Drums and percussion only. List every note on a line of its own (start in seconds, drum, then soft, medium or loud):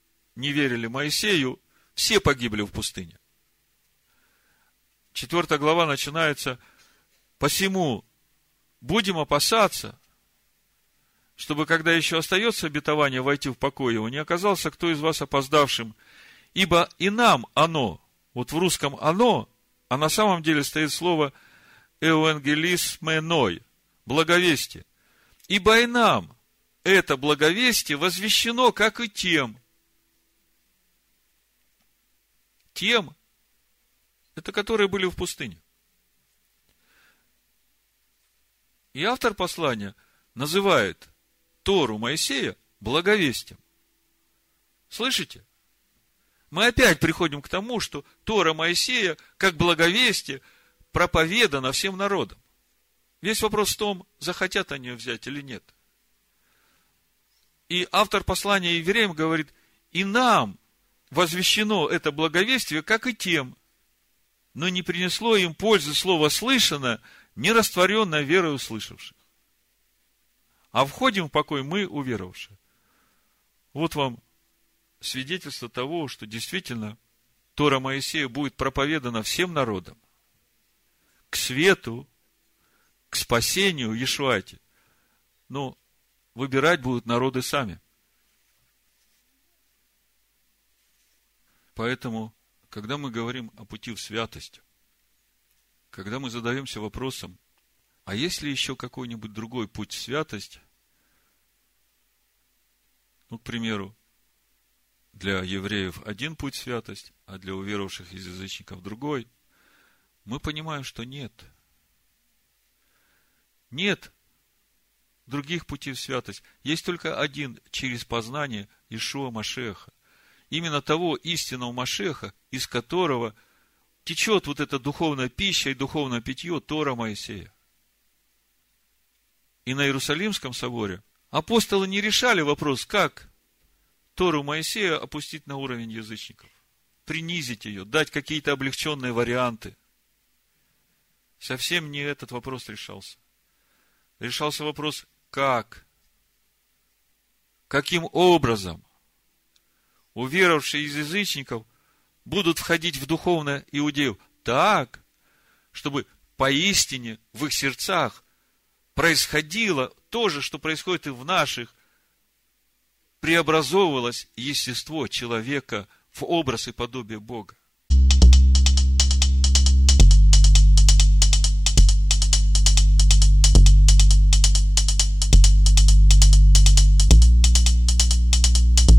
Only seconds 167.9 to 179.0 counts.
168.11 closed hi-hat medium
168.22 closed hi-hat medium
168.33 closed hi-hat medium
168.55 closed hi-hat medium
168.66 closed hi-hat medium
168.77 closed hi-hat medium
169.00 closed hi-hat medium
169.11 closed hi-hat medium
169.22 closed hi-hat medium
169.44 closed hi-hat medium
169.55 closed hi-hat medium
169.66 closed hi-hat medium
169.89 closed hi-hat medium
170.00 closed hi-hat medium
170.11 closed hi-hat medium
170.33 closed hi-hat medium
170.44 closed hi-hat medium
170.55 closed hi-hat medium
170.77 closed hi-hat medium
170.89 closed hi-hat medium
171.00 closed hi-hat medium
171.22 closed hi-hat medium
171.33 closed hi-hat medium
171.44 closed hi-hat medium
171.66 closed hi-hat medium
171.77 closed hi-hat medium
171.89 closed hi-hat medium
172.11 closed hi-hat medium
172.22 closed hi-hat medium
172.33 closed hi-hat medium
172.55 closed hi-hat medium
172.66 closed hi-hat medium
172.77 closed hi-hat medium
172.99 closed hi-hat medium
173.11 closed hi-hat medium
173.22 closed hi-hat medium
173.44 closed hi-hat medium
173.55 closed hi-hat medium
173.66 closed hi-hat medium
173.88 closed hi-hat medium
174.00 closed hi-hat medium
174.11 closed hi-hat medium
174.33 closed hi-hat medium
174.44 closed hi-hat medium
174.55 closed hi-hat medium
174.77 closed hi-hat medium
174.88 closed hi-hat medium
174.99 closed hi-hat medium
175.22 closed hi-hat medium
175.33 closed hi-hat medium
175.44 closed hi-hat medium
175.66 closed hi-hat medium
175.77 closed hi-hat medium
175.88 closed hi-hat medium
176.11 closed hi-hat medium
176.22 closed hi-hat medium
176.33 closed hi-hat medium
176.55 closed hi-hat medium
176.66 closed hi-hat medium
176.77 closed hi-hat medium
177.00 closed hi-hat medium
177.11 closed hi-hat medium
177.22 closed hi-hat medium
177.44 closed hi-hat medium
177.55 closed hi-hat medium
177.66 closed hi-hat medium
177.88 closed hi-hat medium
178.00 closed hi-hat medium
178.11 closed hi-hat medium
178.33 closed hi-hat medium
178.44 closed hi-hat medium
178.55 closed hi-hat medium
178.77 closed hi-hat medium
178.88 closed hi-hat medium